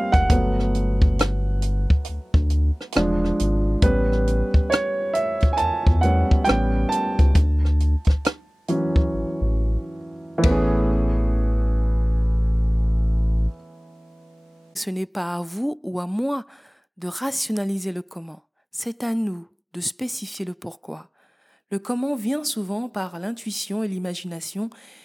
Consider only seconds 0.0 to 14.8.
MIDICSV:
0, 0, Header, 1, 4, 480
1, 0, Start_track
1, 0, Key_signature, 3, "major"
1, 0, Tempo, 882353
1, 159, Time_signature, 4, 2, 24, 8
1, 8024, End_track
2, 0, Start_track
2, 0, Title_t, "Grand piano"
2, 0, Program_c, 0, 0
2, 0, Control_c, 0, 64, 127
2, 0, Note_on_c, 0, 55, 53
2, 0, Note_on_c, 0, 58, 51
2, 0, Note_on_c, 0, 60, 58
2, 0, Note_on_c, 0, 77, 83
2, 67, Note_on_c, 0, 78, 102
2, 75, Note_off_c, 0, 77, 0
2, 140, Note_off_c, 0, 55, 0
2, 142, Note_off_c, 0, 58, 0
2, 143, Note_off_c, 0, 60, 0
2, 164, Note_on_c, 0, 54, 44
2, 165, Note_on_c, 0, 57, 40
2, 166, Control_c, 0, 64, 0
2, 170, Note_on_c, 0, 59, 46
2, 270, Control_c, 0, 64, 127
2, 505, Note_off_c, 0, 54, 0
2, 505, Note_off_c, 0, 57, 0
2, 508, Note_off_c, 0, 59, 0
2, 527, Note_off_c, 0, 78, 0
2, 1605, Control_c, 0, 64, 0
2, 1607, Note_on_c, 0, 53, 55
2, 1611, Note_on_c, 0, 56, 49
2, 1613, Note_on_c, 0, 62, 56
2, 1686, Control_c, 0, 64, 127
2, 1946, Note_off_c, 0, 53, 0
2, 1948, Note_off_c, 0, 56, 0
2, 1949, Note_off_c, 0, 62, 0
2, 2084, Note_on_c, 0, 71, 76
2, 2085, Control_c, 0, 64, 0
2, 2088, Note_on_c, 0, 55, 47
2, 2092, Note_on_c, 0, 59, 40
2, 2096, Note_on_c, 0, 61, 46
2, 2184, Control_c, 0, 64, 127
2, 2427, Note_off_c, 0, 55, 0
2, 2429, Note_off_c, 0, 59, 0
2, 2431, Note_off_c, 0, 61, 0
2, 2539, Note_off_c, 0, 71, 0
2, 2555, Note_on_c, 0, 73, 81
2, 2794, Note_on_c, 0, 76, 83
2, 2804, Note_off_c, 0, 73, 0
2, 2842, Note_off_c, 0, 76, 0
2, 3008, Note_on_c, 0, 80, 68
2, 3031, Note_on_c, 0, 81, 86
2, 3037, Note_off_c, 0, 80, 0
2, 3270, Note_on_c, 0, 78, 82
2, 3282, Note_off_c, 0, 81, 0
2, 3285, Note_on_c, 0, 55, 38
2, 3285, Note_on_c, 0, 59, 38
2, 3288, Note_on_c, 0, 61, 46
2, 3500, Note_off_c, 0, 55, 0
2, 3500, Note_off_c, 0, 59, 0
2, 3501, Note_off_c, 0, 61, 0
2, 3506, Note_on_c, 0, 79, 90
2, 3518, Note_on_c, 0, 55, 48
2, 3520, Note_on_c, 0, 59, 45
2, 3522, Note_off_c, 0, 78, 0
2, 3525, Note_on_c, 0, 61, 54
2, 3527, Control_c, 0, 64, 0
2, 3631, Control_c, 0, 64, 127
2, 3747, Note_on_c, 0, 81, 89
2, 3760, Note_off_c, 0, 79, 0
2, 3861, Note_off_c, 0, 55, 0
2, 3863, Note_off_c, 0, 59, 0
2, 3865, Note_off_c, 0, 61, 0
2, 4006, Control_c, 0, 64, 0
2, 4115, Control_c, 0, 64, 127
2, 4724, Note_on_c, 0, 52, 41
2, 4725, Note_on_c, 0, 54, 43
2, 4730, Note_on_c, 0, 61, 49
2, 5411, Note_off_c, 0, 81, 0
2, 5639, Note_off_c, 0, 52, 0
2, 5647, Note_on_c, 0, 52, 70
2, 5660, Note_off_c, 0, 54, 0
2, 5663, Note_off_c, 0, 61, 0
2, 5666, Note_on_c, 0, 57, 58
2, 5684, Note_on_c, 0, 59, 62
2, 5685, Control_c, 0, 64, 0
2, 5702, Note_on_c, 0, 61, 60
2, 5718, Note_on_c, 0, 68, 70
2, 5773, Control_c, 0, 64, 127
2, 5925, Control_c, 0, 64, 0
2, 6019, Control_c, 0, 64, 127
2, 7292, Note_off_c, 0, 52, 0
2, 7310, Note_off_c, 0, 57, 0
2, 7329, Note_off_c, 0, 59, 0
2, 7346, Note_off_c, 0, 61, 0
2, 7363, Note_off_c, 0, 68, 0
2, 8024, End_track
3, 0, Start_track
3, 0, Title_t, "Analog synth bass"
3, 0, Program_c, 1, 38
3, 81, Note_on_c, 1, 30, 79
3, 150, Note_off_c, 1, 30, 0
3, 170, Note_on_c, 1, 31, 110
3, 1014, Note_off_c, 1, 31, 0
3, 1135, Note_on_c, 1, 38, 49
3, 1192, Note_off_c, 1, 38, 0
3, 1277, Note_on_c, 1, 38, 76
3, 1473, Note_off_c, 1, 38, 0
3, 1612, Note_on_c, 1, 28, 91
3, 1806, Note_off_c, 1, 28, 0
3, 1852, Note_on_c, 1, 32, 91
3, 2045, Note_off_c, 1, 32, 0
3, 2087, Note_on_c, 1, 33, 98
3, 2408, Note_off_c, 1, 33, 0
3, 2478, Note_on_c, 1, 40, 43
3, 2511, Note_off_c, 1, 40, 0
3, 3051, Note_on_c, 1, 40, 47
3, 3109, Note_off_c, 1, 40, 0
3, 3198, Note_on_c, 1, 40, 72
3, 3394, Note_off_c, 1, 40, 0
3, 3534, Note_on_c, 1, 33, 91
3, 3727, Note_off_c, 1, 33, 0
3, 3916, Note_on_c, 1, 37, 87
3, 3987, Note_off_c, 1, 37, 0
3, 4005, Note_on_c, 1, 38, 85
3, 4327, Note_off_c, 1, 38, 0
3, 4397, Note_on_c, 1, 33, 44
3, 4431, Note_off_c, 1, 33, 0
3, 4971, Note_on_c, 1, 33, 50
3, 5028, Note_off_c, 1, 33, 0
3, 5121, Note_on_c, 1, 33, 73
3, 5315, Note_off_c, 1, 33, 0
3, 5685, Note_on_c, 1, 33, 91
3, 7329, Note_off_c, 1, 33, 0
3, 8024, End_track
4, 0, Start_track
4, 0, Title_t, "Drums"
4, 74, Note_on_c, 9, 36, 81
4, 75, Note_on_c, 9, 42, 31
4, 129, Note_off_c, 9, 36, 0
4, 129, Note_off_c, 9, 42, 0
4, 161, Note_on_c, 9, 42, 69
4, 162, Note_on_c, 9, 36, 107
4, 216, Note_off_c, 9, 42, 0
4, 217, Note_off_c, 9, 36, 0
4, 323, Note_on_c, 9, 37, 31
4, 378, Note_off_c, 9, 37, 0
4, 406, Note_on_c, 9, 42, 52
4, 461, Note_off_c, 9, 42, 0
4, 553, Note_on_c, 9, 36, 81
4, 607, Note_off_c, 9, 36, 0
4, 648, Note_on_c, 9, 42, 74
4, 657, Note_on_c, 9, 37, 96
4, 702, Note_off_c, 9, 42, 0
4, 712, Note_off_c, 9, 37, 0
4, 881, Note_on_c, 9, 42, 54
4, 936, Note_off_c, 9, 42, 0
4, 1035, Note_on_c, 9, 36, 75
4, 1089, Note_off_c, 9, 36, 0
4, 1113, Note_on_c, 9, 42, 64
4, 1167, Note_off_c, 9, 42, 0
4, 1273, Note_on_c, 9, 36, 79
4, 1327, Note_off_c, 9, 36, 0
4, 1360, Note_on_c, 9, 42, 49
4, 1414, Note_off_c, 9, 42, 0
4, 1527, Note_on_c, 9, 37, 30
4, 1581, Note_off_c, 9, 37, 0
4, 1590, Note_on_c, 9, 42, 56
4, 1613, Note_on_c, 9, 37, 83
4, 1645, Note_off_c, 9, 42, 0
4, 1667, Note_off_c, 9, 37, 0
4, 1765, Note_on_c, 9, 37, 28
4, 1819, Note_off_c, 9, 37, 0
4, 1847, Note_on_c, 9, 42, 62
4, 1901, Note_off_c, 9, 42, 0
4, 2078, Note_on_c, 9, 42, 60
4, 2080, Note_on_c, 9, 36, 107
4, 2132, Note_off_c, 9, 42, 0
4, 2135, Note_off_c, 9, 36, 0
4, 2242, Note_on_c, 9, 37, 28
4, 2296, Note_off_c, 9, 37, 0
4, 2326, Note_on_c, 9, 42, 49
4, 2380, Note_off_c, 9, 42, 0
4, 2471, Note_on_c, 9, 36, 76
4, 2525, Note_off_c, 9, 36, 0
4, 2567, Note_on_c, 9, 42, 73
4, 2577, Note_on_c, 9, 37, 97
4, 2622, Note_off_c, 9, 42, 0
4, 2631, Note_off_c, 9, 37, 0
4, 2800, Note_on_c, 9, 42, 54
4, 2855, Note_off_c, 9, 42, 0
4, 2940, Note_on_c, 9, 42, 29
4, 2953, Note_on_c, 9, 36, 74
4, 2994, Note_off_c, 9, 42, 0
4, 3007, Note_off_c, 9, 36, 0
4, 3032, Note_on_c, 9, 42, 65
4, 3087, Note_off_c, 9, 42, 0
4, 3191, Note_on_c, 9, 36, 82
4, 3245, Note_off_c, 9, 36, 0
4, 3279, Note_on_c, 9, 42, 47
4, 3334, Note_off_c, 9, 42, 0
4, 3434, Note_on_c, 9, 36, 81
4, 3489, Note_off_c, 9, 36, 0
4, 3509, Note_on_c, 9, 42, 55
4, 3532, Note_on_c, 9, 37, 82
4, 3563, Note_off_c, 9, 42, 0
4, 3586, Note_off_c, 9, 37, 0
4, 3764, Note_on_c, 9, 42, 60
4, 3818, Note_off_c, 9, 42, 0
4, 3910, Note_on_c, 9, 42, 30
4, 3911, Note_on_c, 9, 36, 75
4, 3964, Note_off_c, 9, 42, 0
4, 3966, Note_off_c, 9, 36, 0
4, 3997, Note_on_c, 9, 42, 61
4, 4000, Note_on_c, 9, 36, 96
4, 4051, Note_off_c, 9, 42, 0
4, 4054, Note_off_c, 9, 36, 0
4, 4161, Note_on_c, 9, 37, 30
4, 4215, Note_off_c, 9, 37, 0
4, 4245, Note_on_c, 9, 42, 48
4, 4299, Note_off_c, 9, 42, 0
4, 4377, Note_on_c, 9, 42, 29
4, 4390, Note_on_c, 9, 36, 71
4, 4405, Note_on_c, 9, 37, 26
4, 4431, Note_off_c, 9, 42, 0
4, 4445, Note_off_c, 9, 36, 0
4, 4459, Note_off_c, 9, 37, 0
4, 4487, Note_on_c, 9, 42, 70
4, 4496, Note_on_c, 9, 37, 95
4, 4541, Note_off_c, 9, 42, 0
4, 4550, Note_off_c, 9, 37, 0
4, 4723, Note_on_c, 9, 42, 51
4, 4777, Note_off_c, 9, 42, 0
4, 4873, Note_on_c, 9, 36, 68
4, 4928, Note_off_c, 9, 36, 0
4, 5676, Note_on_c, 9, 51, 72
4, 5679, Note_on_c, 9, 36, 83
4, 5731, Note_off_c, 9, 51, 0
4, 5733, Note_off_c, 9, 36, 0
4, 8024, End_track
0, 0, End_of_file